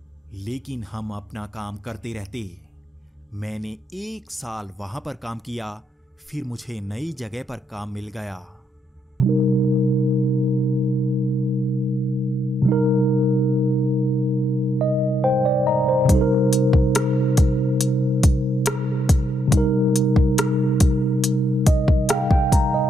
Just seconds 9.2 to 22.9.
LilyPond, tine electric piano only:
\new Staff \with { instrumentName = "Tine electric piano" } { \time 4/4 \key c \minor \tempo 4 = 70 << { r1 | r2 r8 ees''8 <c'' g''>16 d''16 <ees'' bes''>16 c''16~ | c''16 r2. r8. | r2 r8 ees''8 <f'' g''>16 g''16 bes''16 ees''16 | } \\ { <c g ees' bes'>1 | <c g ees' bes'>2.~ <c g ees' bes'>8 r8 | <c g ees' a' bes'>1 | <c g ees' bes'>1 | } >> }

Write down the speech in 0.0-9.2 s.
लेकिन हम अपना काम करते रहते। मैंने एक साल वहाँ पर काम किया फिर मुझे नई जगह पर काम मिल गया।